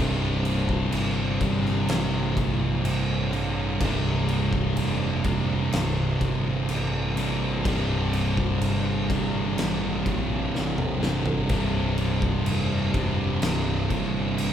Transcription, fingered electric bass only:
0.00 0.89 C1 loud
0.93 1.85 G1 loud
1.89 2.33 A1 loud
2.37 2.81 A#1 medium
2.85 3.77 A1 loud
3.81 4.73 C1 medium
4.76 5.69 F1 loud
5.73 6.17 C1 loud
6.21 6.65 G1 medium
6.69 7.61 A1 medium
7.66 8.58 C1 loud
8.61 9.54 G1 loud
9.57 10.02 A1 loud
10.06 10.50 A#1 medium
10.53 11.46 A1 medium
11.50 12.43 C1 loud
12.46 13.38 F1 medium
13.42 13.87 C1 medium
13.90 14.35 G1 medium
14.38 14.53 A1 medium

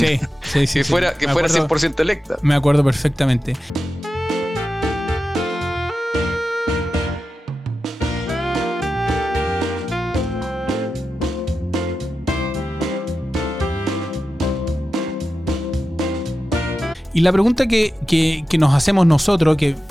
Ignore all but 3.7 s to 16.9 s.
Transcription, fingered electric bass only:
3.75 3.96 F1 medium
4.14 4.25 F1 medium
4.42 muted fingered electric bass stroke soft
4.55 4.96 A1 medium
5.09 5.40 F1 medium
5.61 5.72 F1 medium
5.75 5.86 E1 medium
6.15 6.33 F1 loud
6.68 6.86 F1 loud
6.95 7.13 F1 loud
8.02 8.22 A#1 loud
8.29 8.60 C2 medium
8.82 8.92 D2 medium
8.95 9.16 A#1 medium
9.35 9.46 D2 medium
9.47 9.78 F2 medium
9.88 10.09 A#1 medium
10.15 10.41 A1 medium
10.41 10.69 C2 medium
10.68 10.88 A2 medium
10.94 11.25 C2 medium
11.48 11.58 E2 medium
11.61 11.92 F2 medium
12.01 12.22 C#2 loud
12.28 12.48 C2 loud
12.55 12.85 D2 loud
13.08 13.18 E2 medium
13.21 13.42 C2 medium
13.61 13.75 E2 medium
13.75 14.06 G2 medium
14.15 14.35 C#2 medium
14.41 14.61 C2 loud
14.68 14.88 D2 medium
15.08 muted fingered electric bass stroke soft
15.22 15.52 E2 medium
15.73 15.84 C2 medium
15.87 16.18 E2 medium
16.27 16.47 B1 medium
16.53 16.74 A#1 loud
16.80 16.95 C2 medium

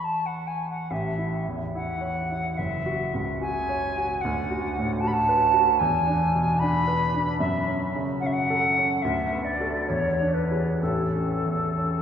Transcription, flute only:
0.04 0.27 A5 medium
0.26 0.48 F#5 soft
0.47 0.69 G#5 soft
0.70 0.92 F#5 soft
0.91 1.47 E5 medium
1.75 2.59 F#5 medium
2.57 3.40 E5 medium
3.40 4.22 G#5 medium
4.21 5.02 F#5 medium
5.00 5.08 A5 medium
5.07 5.14 B5 medium
5.12 5.80 A5 medium
5.78 6.60 G#5 medium
6.59 7.38 B5 medium
7.38 7.91 E5 medium
8.20 8.28 F#5 medium
8.26 8.34 E5 medium
8.33 9.03 F#5 medium
9.02 9.46 E5 medium
9.44 9.89 D5 medium
9.87 10.35 C#5 medium
10.34 10.80 B4 soft
10.81 12.01 A4 soft

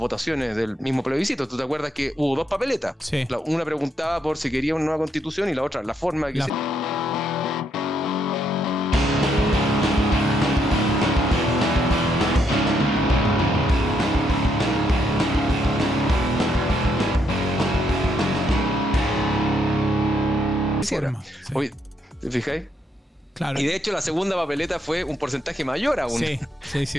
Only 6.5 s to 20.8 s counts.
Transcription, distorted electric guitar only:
8.94 9.24 C#2 medium
8.94 9.23 G#2 medium
8.94 9.23 C#3 loud
9.23 9.52 C#2 medium
9.23 9.53 G#2 medium
9.23 9.53 C#3 loud
9.53 9.83 C#2 loud
9.53 9.83 G#2 loud
9.53 9.82 C#3 loud
9.83 10.11 C#2 medium
9.83 10.12 G#2 medium
9.83 10.12 C#3 loud
10.13 10.42 C#2 loud
10.13 10.43 G#2 loud
10.13 10.42 C#3 loud
10.43 10.70 C#2 medium
10.43 10.71 G#2 loud
10.43 10.71 C#3 loud
10.71 11.00 C#2 loud
10.71 11.00 G#2 loud
10.71 11.00 C#3 loud
11.01 11.30 C#2 medium
11.01 11.30 G#2 loud
11.01 11.30 C#3 medium
11.32 11.61 E2 medium
11.32 11.61 B2 loud
11.32 11.61 E3 loud
11.62 11.90 E2 loud
11.62 11.90 B2 loud
11.62 11.90 E3 loud
11.91 12.22 E2 loud
11.91 12.21 B2 loud
11.91 12.21 E3 loud
12.22 12.36 E2 medium
12.22 12.36 B2 medium
12.22 12.36 E3 loud
12.51 12.81 C#2 loud
12.51 12.80 G#2 loud
12.51 12.80 C#3 loud
12.81 13.09 C#2 medium
12.81 13.10 G#2 loud
12.81 13.10 C#3 loud
13.11 13.40 C#2 loud
13.11 13.40 G#2 loud
13.11 13.39 C#3 loud
13.40 13.69 C#2 medium
13.40 13.70 G#2 medium
13.40 13.69 C#3 medium
13.70 14.01 C#2 medium
13.70 14.00 G#2 medium
13.70 14.01 C#3 loud
14.01 14.29 C#2 medium
14.01 14.30 G#2 loud
14.01 14.30 C#3 loud
14.30 14.60 C#2 medium
14.30 14.59 G#2 medium
14.30 14.59 C#3 medium
14.60 14.89 C#2 medium
14.60 14.90 G#2 medium
14.60 14.90 C#3 medium
14.90 15.19 C#2 medium
14.90 15.18 G#2 loud
14.90 15.18 C#3 loud
15.19 15.50 C#2 medium
15.19 15.51 G#2 loud
15.19 15.51 C#3 loud
15.51 15.80 C#2 medium
15.51 15.80 G#2 loud
15.51 15.79 C#3 medium
15.80 16.08 C#2 medium
15.80 16.09 G#2 medium
15.80 16.09 C#3 medium
16.09 16.40 E2 medium
16.09 16.39 B2 loud
16.09 16.38 E3 loud
16.40 16.69 E2 medium
16.40 16.69 B2 loud
16.40 16.70 E3 loud
16.70 17.00 E2 medium
16.70 16.99 B2 medium
16.70 16.99 E3 medium
17.00 17.14 E2 medium
17.00 17.14 B2 medium
17.00 17.14 E3 medium
17.29 17.60 F#2 medium
17.29 17.59 C#3 medium
17.29 17.59 F#3 loud
17.60 17.89 F#2 loud
17.60 17.90 C#3 loud
17.60 17.90 F#3 loud
17.90 18.19 F#2 medium
17.90 18.19 C#3 loud
17.90 18.18 F#3 medium
18.19 18.47 F#2 medium
18.19 18.49 C#3 medium
18.19 18.48 F#3 medium
18.48 18.93 C#2 medium
18.48 18.95 G#2 medium
18.48 18.97 C#3 loud
18.93 20.82 C#2 medium
18.93 20.82 G#2 loud
18.97 20.82 C#3 loud

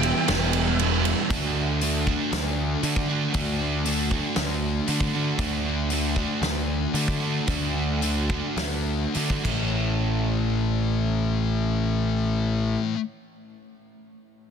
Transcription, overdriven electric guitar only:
0.00 0.27 E3 medium
0.00 0.28 G3 medium
0.00 0.29 B3 medium
0.00 0.30 E4 medium
0.28 0.78 E3 loud
0.28 0.79 G3 loud
0.28 0.80 B3 loud
0.28 0.81 E4 loud
0.79 1.29 E3 medium
0.79 1.29 G3 medium
0.79 1.30 B3 medium
0.79 1.30 E4 medium
1.31 1.81 D3 medium
1.31 1.83 A3 medium
1.31 1.84 D4 medium
1.31 1.84 F#4 loud
1.82 2.82 D3 medium
1.82 2.09 A3 medium
1.82 2.08 D4 medium
1.82 2.06 F#4 medium
2.07 2.84 A3 medium
2.07 2.84 D4 medium
2.07 2.85 F#4 medium
2.83 3.33 D3 medium
2.83 3.11 A3 medium
2.83 3.10 D4 loud
2.83 3.08 F#4 medium
3.08 3.34 A3 medium
3.08 3.35 D4 medium
3.08 3.36 F#4 medium
3.33 3.84 D3 medium
3.33 3.86 A3 loud
3.33 3.87 D4 loud
3.33 3.87 F#4 loud
3.85 4.87 D3 medium
3.85 4.13 A3 medium
3.85 4.12 D4 medium
3.85 4.10 F#4 medium
4.11 4.88 A3 medium
4.11 4.89 D4 medium
4.11 4.90 F#4 medium
4.87 5.38 D3 loud
4.87 5.16 A3 loud
4.87 5.15 D4 loud
4.87 5.13 F#4 medium
5.14 5.40 A3 medium
5.14 5.40 D4 medium
5.14 5.42 F#4 medium
5.39 5.90 D3 medium
5.39 5.91 A3 loud
5.39 5.92 D4 loud
5.39 5.93 F#4 loud
5.91 6.93 D3 medium
5.91 6.18 A3 medium
5.91 6.17 D4 medium
5.91 6.15 F#4 medium
6.16 6.95 A3 medium
6.16 6.95 D4 medium
6.16 6.95 F#4 medium
6.94 7.46 D3 medium
6.94 7.23 A3 medium
6.94 7.21 D4 medium
6.94 7.19 F#4 medium
7.20 7.47 A3 medium
7.20 7.48 D4 medium
7.20 7.49 F#4 medium
7.47 8.00 D3 medium
7.47 8.02 A3 medium
7.47 8.02 D4 medium
7.47 8.03 F#4 loud
8.01 8.58 D3 medium
8.01 8.31 A3 medium
8.01 8.30 D4 medium
8.01 8.28 F#4 medium
8.29 9.14 A3 medium
8.29 9.16 D4 medium
8.29 9.16 F#4 medium
9.14 9.44 D3 medium
9.14 9.44 A3 medium
9.14 9.46 D4 medium
9.14 9.46 F#4 loud
9.44 12.94 A2 medium
9.44 12.94 E3 medium
9.44 12.95 A3 medium
9.44 12.96 C#4 medium
9.44 12.97 E4 medium
9.48 12.98 A4 medium

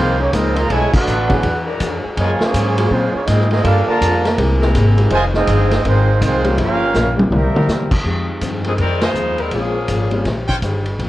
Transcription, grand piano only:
1.29 1.42 F#3 medium
1.29 1.42 B3 medium
1.29 1.42 D4 medium
1.29 1.42 E4 medium
1.29 1.43 G#4 medium
2.77 2.89 F#3 medium
2.77 2.90 A#3 medium
2.77 2.90 C#4 medium
2.77 2.90 F4 medium
2.77 2.90 G#4 medium
4.36 4.92 G#3 medium
4.36 4.93 A#3 medium
4.36 4.93 C4 medium
4.36 4.93 E4 medium
4.36 4.93 G4 medium
4.96 5.09 G#3 medium
4.96 5.09 C4 medium
4.96 5.09 D#4 medium
4.96 5.10 F4 medium
4.96 5.10 G4 medium
6.44 6.56 G3 medium
6.44 6.56 A#3 medium
6.44 6.57 C#4 medium
6.44 6.57 F4 medium
6.44 6.57 G4 medium
7.17 7.65 G3 medium
7.17 7.65 A#3 medium
7.17 7.65 C4 medium
7.17 7.65 E4 medium
7.17 7.65 G4 medium
8.03 8.59 F3 medium
8.03 8.59 G#3 medium
8.03 8.59 C4 soft
8.03 8.60 D#4 medium
8.03 8.60 G4 medium
8.65 8.77 F3 medium
8.65 8.77 G#3 medium
8.65 8.77 C4 medium
8.65 8.77 D#4 medium
8.65 8.77 A#4 medium
9.52 9.72 G#3 medium
9.52 9.73 A#3 medium
9.52 9.73 C4 medium
9.52 9.73 C#4 medium
9.52 9.73 F4 medium
10.11 10.23 G3 medium
10.11 10.24 A#3 medium
10.11 10.24 C4 medium
10.11 10.24 C#4 medium
10.11 10.24 F4 medium

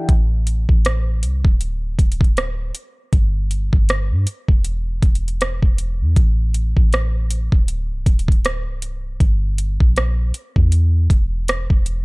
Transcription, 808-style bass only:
0.09 0.66 A1 loud
0.69 1.25 A1 loud
1.23 1.44 C2 medium
1.45 1.96 D1 medium
1.99 2.72 D1 loud
3.13 3.70 G1 loud
3.73 4.13 G1 loud
4.11 4.26 G2 medium
4.49 5.00 E1 loud
5.03 5.60 E1 medium
5.63 6.02 E1 medium
6.01 6.16 E2 loud
6.17 6.74 A1 loud
6.77 7.49 A1 medium
7.52 7.92 D1 loud
7.91 8.06 C1 medium
8.06 8.68 D1 loud
8.67 9.18 C1 medium
9.21 9.78 G1 loud
9.81 10.32 A#1 loud
10.56 11.08 E2 medium
11.10 11.68 E1 loud
11.70 12.04 E1 loud

